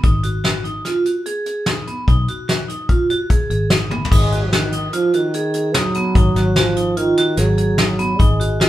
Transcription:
0.03 0.81 G#1 medium
0.03 0.21 D#4 medium
0.03 kick medium
0.03 closed hi-hat medium
0.23 0.41 F#4 medium
0.23 closed hi-hat soft
0.44 0.61 F#4 medium
0.44 snare medium
0.44 closed hi-hat medium
0.64 0.82 D#4 medium
0.64 closed hi-hat soft
0.85 1.02 F4 medium
0.85 snare soft
0.85 closed hi-hat medium
1.05 1.23 F#4 medium
1.05 closed hi-hat soft
1.26 1.43 G#4 medium
1.26 closed hi-hat medium
1.46 1.64 G#4 medium
1.46 closed hi-hat soft
1.66 1.84 D#4 medium
1.66 snare medium
1.66 closed hi-hat medium
1.87 2.04 B3 medium
1.87 closed hi-hat soft
2.08 2.26 B1 medium
2.08 2.25 D#4 medium
2.08 kick medium
2.08 closed hi-hat medium
2.28 2.46 F#4 soft
2.28 closed hi-hat soft
2.48 2.65 F#4 medium
2.48 snare medium
2.48 closed hi-hat medium
2.68 2.86 D#4 medium
2.68 closed hi-hat medium
2.89 3.06 F4 medium
2.89 kick medium
2.89 closed hi-hat medium
3.10 3.27 F#4 medium
3.10 closed hi-hat medium
3.30 3.47 G#4 medium
3.30 kick medium
3.30 closed hi-hat medium
3.50 4.07 G#1 medium
3.50 3.68 G#4 medium
3.50 closed hi-hat medium
3.70 3.88 D#4 medium
3.70 snare loud
3.70 closed hi-hat medium
3.90 4.08 B3 medium
3.90 high tom soft
4.05 floor tom medium
4.11 4.89 G#1 medium
4.11 4.53 G#3 medium
4.11 4.29 D#4 medium
4.11 kick loud
4.11 crash loud
4.32 4.49 F#4 medium
4.32 closed hi-hat soft
4.52 4.92 D#3 medium
4.52 4.70 F#4 medium
4.52 snare loud
4.52 closed hi-hat medium
4.72 4.90 D#4 medium
4.72 closed hi-hat medium
4.92 5.16 F3 medium
4.92 5.10 F4 medium
4.92 closed hi-hat medium
5.13 5.76 D#3 medium
5.13 5.31 F#4 medium
5.13 closed hi-hat medium
5.34 5.51 G#4 medium
5.34 closed hi-hat medium
5.54 5.72 G#4 medium
5.54 closed hi-hat medium
5.74 6.58 F#3 medium
5.74 5.92 D#4 medium
5.74 snare loud
5.74 closed hi-hat medium
5.94 6.12 B3 medium
5.94 closed hi-hat medium
6.15 6.34 G#1 medium
6.15 6.33 D#4 medium
6.15 kick medium
6.15 closed hi-hat medium
6.35 7.13 G#1 medium
6.35 6.53 F#4 medium
6.35 snare soft
6.35 closed hi-hat medium
6.56 6.99 F3 medium
6.56 6.73 F#4 medium
6.56 snare medium
6.56 closed hi-hat medium
6.76 6.94 D#4 medium
6.76 closed hi-hat medium
6.97 7.40 D#3 medium
6.97 7.14 F4 medium
6.97 closed hi-hat medium
7.17 7.35 F#4 medium
7.17 snare soft
7.17 closed hi-hat medium
7.37 8.15 G#1 medium
7.37 8.19 F#3 medium
7.37 7.55 G#4 medium
7.37 snare soft
7.37 closed hi-hat medium
7.58 7.75 G#4 medium
7.58 closed hi-hat medium
7.78 7.96 D#4 medium
7.78 snare loud
7.78 closed hi-hat medium
7.99 8.16 B3 medium
7.99 closed hi-hat medium
8.18 8.69 G#1 loud
8.18 8.69 G#3 medium
8.18 8.36 D#4 medium
8.18 kick medium
8.18 closed hi-hat medium
8.40 8.57 F#4 medium
8.40 closed hi-hat medium
8.60 8.69 F4 medium
8.60 snare loud
8.60 closed hi-hat medium

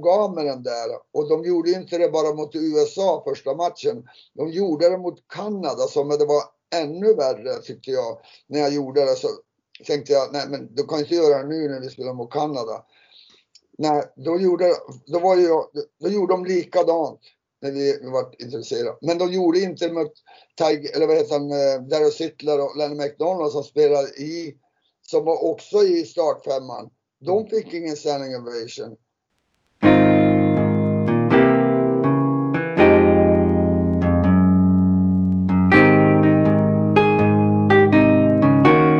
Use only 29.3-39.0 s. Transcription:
29.83 30.55 G#2 medium
29.83 31.30 D#3 soft
29.83 31.27 C4 medium
29.83 31.28 D#4 medium
29.83 31.31 F4 medium
30.57 31.07 G#2 soft
31.08 31.30 A#2 medium
31.30 32.03 C3 medium
31.30 32.53 E3 medium
31.30 32.75 A#3 soft
31.30 32.75 E4 medium
31.30 32.75 G4 soft
32.04 32.54 C#3 soft
32.54 32.77 E3 medium
32.77 34.01 F2 medium
32.77 34.21 F3 medium
32.77 35.73 G#3 soft
32.77 34.22 D#4 medium
32.77 34.23 G4 medium
34.02 34.23 F2 medium
34.24 35.48 F#2 medium
35.49 35.71 F#2 medium
35.72 36.44 G#2 medium
35.72 38.64 D#3 soft
35.72 38.64 C4 soft
35.72 36.23 D#4 soft
35.72 36.96 G4 medium
36.23 37.92 D#4 soft
36.45 37.18 G#2 medium
36.96 37.69 G#4 medium
37.19 38.63 G#2 medium
37.70 37.83 G4 medium
37.92 38.42 C3 soft
37.92 38.66 D#4 medium
38.42 38.65 C#3 medium
38.65 39.00 D#3 medium
38.65 39.00 A#3 soft
38.65 39.00 C#4 soft
38.65 39.00 F#4 medium

